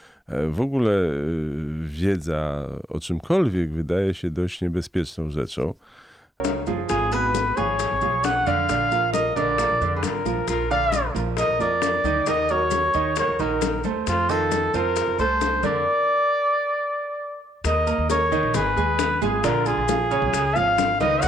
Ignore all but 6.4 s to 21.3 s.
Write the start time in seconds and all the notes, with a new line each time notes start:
Already playing: C#2 C#3 C#4 F#4 A#4 C#5
6.44 high bongo, low bongo, high conga, maracas
6.66 F#1 F3 F4 G#4, high bongo, high conga, maracas
6.89 G#1 F4 G#4, high bongo, high conga, maracas
7.11 B2 B3 G#4 B4, high conga, maracas
7.34 high bongo, high conga, maracas
7.56 G#1 F3 F4 G#4 C#5, maracas
7.79 high bongo, high conga, maracas
7.91 G#1
8.01 B1 F3 F4 G#4, high conga, maracas
8.24 B4 F#5, high bongo, low bongo, high conga, maracas
8.46 F2 D3 D4 D5 F5, high conga, maracas
8.69 A#1 D3 D4 D5, high bongo, high conga, maracas
8.91 F3 F4 A#4, high bongo, high conga, maracas
9.13 A#4 D#5, high bongo, high conga, maracas
9.36 A#1 D3 D4 A#4 D5, maracas
9.58 F3 F4 A#4, high bongo, high conga, maracas
9.70 A#1
9.81 F2 D3 D4 D5, high bongo, high conga, maracas
9.96 G#4 B4
10.03 G#1 F4 A#4, high bongo, low bongo, high conga, maracas
10.25 A#1 F3 F4 A#4, high bongo, high conga, maracas
10.48 A#1 F4 A#4, high bongo, maracas
10.70 D3 D4 D5 F5, high conga, maracas
10.92 high bongo, high conga, maracas
11.15 A#1 F3 F4 A#4, high conga, maracas
11.37 A#4 D#5, high bongo, high conga, maracas
11.48 A#1
11.59 F2 F3 F4 A#4 D5, high conga, maracas
11.82 high bongo, low bongo, high conga, maracas
12.04 D2 D#3 D#4 D#5, high conga, maracas
12.26 D#2 D#3 D#4 A#4 D#5, high bongo, high conga, maracas
12.49 F#3 F#4 A#4 C#5, high bongo, high conga, maracas
12.71 high bongo, high conga, maracas
12.94 D#2 D#3 D#4 D#5, maracas
13.16 F#3 F#4 A#4 C#5, high bongo, high conga, maracas
13.28 D#2
13.39 A#1 D#3 D#4 F#4 A#4 D#5, high bongo, high conga, maracas
13.61 high bongo, low bongo, high conga, maracas
13.84 D#2 A3 A4 C5, high bongo, high conga, maracas
14.07 F2 C4 F4, high bongo, high conga, maracas
14.29 D#3 D#4 F4 A4 D#5, high conga, maracas
14.51 high bongo, high conga, maracas
14.74 F2 C4 F4 A#4 C5 A5, maracas
14.96 high bongo, high conga, maracas
15.07 F2
15.18 C2 A3 A4 C5, high conga, maracas
15.41 high bongo, low bongo, high conga, maracas
15.63 F2 D3 D4 A#4 D5, high conga, maracas
17.64 D#2 A#4 D#5, high bongo, high conga, maracas
17.87 A#3 A#4 A#5, high conga, maracas
17.98 D#2
18.10 A#4 C#5, high bongo, high conga, maracas
18.32 D#3 D#4 D#5, high bongo, high conga, low conga, maracas
18.43 A#1
18.54 G#1 G#4 B4, high bongo, high conga, low conga, maracas
18.77 D#2 G#3 G#4 G#5, high bongo, high conga, maracas
18.99 high bongo, low bongo, high conga, maracas
19.21 G#1 G#3 F4 G#4 G#5, high bongo, high conga, maracas
19.44 A#1 D3 D4 F4 A#4 D5, high bongo, high conga, maracas
19.66 F4 G#4, high conga, maracas
19.77 A#1
19.88 F3 F4 F5, high bongo, high conga, maracas
20.11 C#3 C#4 C#5, high bongo, high conga, maracas
20.22 B1
20.33 C#2, high bongo, high conga, maracas
20.55 G#1 F3 F4 C#5 F5, high bongo, high conga, maracas
20.78 high bongo, low bongo, high conga, maracas
21.00 C#2 D#3 D#4 B4 D#5, high bongo, high conga, maracas
21.22 D#2 D#5 F#5, high bongo, high conga, maracas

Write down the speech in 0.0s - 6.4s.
E, W ogóle e, wiedza o czymkolwiek wydaje się dość niebezpieczną rzeczą.